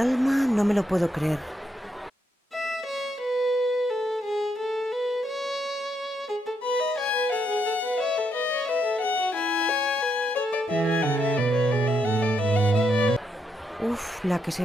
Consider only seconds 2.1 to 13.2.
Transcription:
2.52 2.84 E5 medium
2.86 3.20 C#5 medium
3.20 3.91 B4 medium
3.89 4.23 A4 medium
4.24 4.57 G#4 medium
4.58 4.93 A4 medium
4.92 5.26 B4 medium
5.26 6.27 C#5 medium
6.29 6.36 G#4 medium
6.46 6.53 A4 medium
6.63 6.81 B4 medium
6.63 6.95 B5 medium
6.80 6.99 D#5 medium
6.97 7.13 C#5 medium
6.97 7.31 G#5 medium
7.14 7.32 B4 medium
7.31 7.47 A4 medium
7.31 7.98 F#5 medium
7.48 7.65 G#4 medium
7.66 7.72 A4 medium
7.83 8.02 B4 medium
7.99 8.19 C#5 medium
7.99 8.33 E5 medium
8.18 8.33 A4 medium
8.33 8.41 B4 medium
8.33 8.67 D#5 medium
8.51 8.70 C#5 medium
8.67 8.84 B4 medium
8.67 9.00 E5 medium
8.84 9.04 A4 medium
9.00 9.17 G#4 medium
9.00 9.33 F#5 medium
9.18 9.35 F#4 medium
9.34 9.70 E4 medium
9.34 10.34 G#5 medium
9.68 10.04 C#5 medium
10.02 10.36 B4 medium
10.35 10.70 A4 medium
10.35 10.42 C#5 medium
10.52 10.59 D5 medium
10.69 11.06 E3 medium
10.69 11.05 G#4 medium
10.69 10.85 E5 medium
10.86 11.04 G#5 medium
11.02 11.39 C#3 medium
11.02 11.40 A4 medium
11.02 11.19 F#5 medium
11.19 11.38 E5 medium
11.37 12.05 B2 medium
11.37 11.73 B4 medium
11.37 11.53 D5 medium
11.53 11.72 C#5 medium
11.71 12.08 G#4 medium
11.71 11.89 D5 medium
11.87 12.06 E5 medium
12.04 12.39 A2 medium
12.04 12.40 A4 medium
12.04 12.23 F#5 medium
12.22 12.40 D5 medium
12.38 12.76 G#2 medium
12.38 13.16 B4 medium
12.38 12.57 E5 medium
12.55 12.73 F#5 medium
12.74 13.10 A2 medium
12.74 12.90 E5 medium
12.91 13.09 D5 medium
13.08 13.16 B2 medium
13.08 13.16 C#5 medium

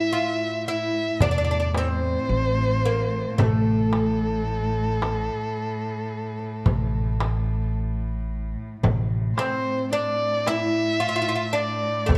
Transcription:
0.00 8.84 A2 medium
0.00 0.12 E4 loud
0.00 0.66 E5 medium
0.12 0.68 F4 medium
0.12 darbuka ka soft
0.67 1.18 E4 medium
0.67 1.23 E5 medium
0.94 darbuka ka soft
1.20 2.15 E2 medium
1.20 1.29 D4 medium
1.20 1.75 D5 medium
1.20 frame drum medium
1.20 darbuka dum medium
1.31 1.37 D4 medium
1.38 1.43 D4 medium
1.45 1.50 D4 medium
1.51 1.59 D4 medium
1.60 1.67 D4 medium
1.75 2.85 C4 medium
1.75 3.40 C5 medium
1.75 darbuka tek medium
1.75 frame drum medium
2.29 3.24 A1 medium
2.85 3.38 A#3 medium
3.38 5.28 A1 medium
3.38 7.70 A3 medium
3.38 7.74 A4 medium
3.38 darbuka dum medium
3.38 frame drum medium
3.93 darbuka tek medium
4.48 darbuka ka soft
5.02 darbuka tek medium
5.02 frame drum medium
5.57 darbuka ka soft
6.39 darbuka ka soft
6.66 8.55 A1 medium
6.66 frame drum medium
6.66 darbuka dum medium
7.20 darbuka tek medium
7.20 frame drum medium
8.83 9.31 A1 medium
8.83 12.18 A2 medium
8.83 darbuka dum medium
8.83 frame drum medium
9.36 9.94 C4 medium
9.36 9.88 C5 medium
9.36 darbuka tek medium
9.36 frame drum medium
9.92 10.47 D4 medium
9.92 10.49 D5 medium
9.92 darbuka ka soft
10.46 11.00 E4 medium
10.46 11.57 E5 loud
10.46 darbuka tek medium
10.46 frame drum medium
11.00 11.07 F4 medium
11.09 11.14 F4 medium
11.16 11.20 F4 medium
11.22 11.27 F4 medium
11.29 11.34 F4 medium
11.36 11.45 F4 medium
11.53 12.10 D4 medium
11.53 12.11 D5 medium
11.83 darbuka ka soft
12.06 12.18 E2 medium
12.06 12.14 A3 medium
12.06 12.18 A4 medium
12.06 frame drum medium
12.10 darbuka dum medium

